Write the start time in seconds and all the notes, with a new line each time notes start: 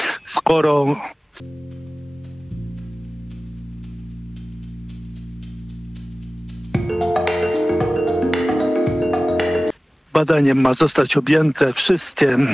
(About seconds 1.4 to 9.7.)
Already playing: F1
1.44 shaker
1.59 shaker
1.71 shaker
1.86 shaker
1.98 shaker
2.13 shaker
2.24 shaker
2.39 shaker
2.50 A#1, shaker
2.66 shaker
2.77 shaker
2.92 shaker
3.04 shaker
3.19 shaker
3.30 shaker
3.45 shaker
3.57 shaker
3.72 shaker
3.83 shaker
3.98 shaker
4.10 shaker
4.25 shaker
4.36 shaker
4.51 shaker
4.63 shaker
4.78 shaker
4.89 shaker
5.04 shaker
5.16 shaker
5.31 shaker
5.42 shaker
5.58 shaker
5.69 shaker
5.84 shaker
5.95 shaker
6.11 shaker
6.22 shaker
6.37 shaker
6.49 shaker
6.64 shaker
6.74 F1 F4, kick, open hi-hat, shaker
6.89 A4, open hi-hat, shaker
7.01 F5, shaker
7.16 F1 D#5, open hi-hat, low woodblock, shaker
7.27 A4, finger snap, open hi-hat, shaker
7.42 A4, open hi-hat, shaker
7.54 D#4, shaker
7.69 F1 F4, open hi-hat, shaker
7.80 A#4, kick, open hi-hat, low woodblock, shaker
7.95 A4, open hi-hat, shaker
8.07 F1 F5, shaker
8.22 C4, open hi-hat, shaker
8.34 A4, finger snap, open hi-hat, shaker
8.49 D#1 D#4, low woodblock, shaker
8.60 D#5, shaker
8.75 F4, open hi-hat, shaker
8.86 F1 F4, kick, open hi-hat, shaker
9.02 A4, open hi-hat, shaker
9.13 F5, low woodblock, shaker
9.28 F1 D#5, open hi-hat, shaker
9.40 A4, finger snap, open hi-hat, shaker
9.55 A4, open hi-hat, shaker
9.66 D#4, shaker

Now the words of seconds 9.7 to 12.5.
badaniem ma zostać objęte wszystkie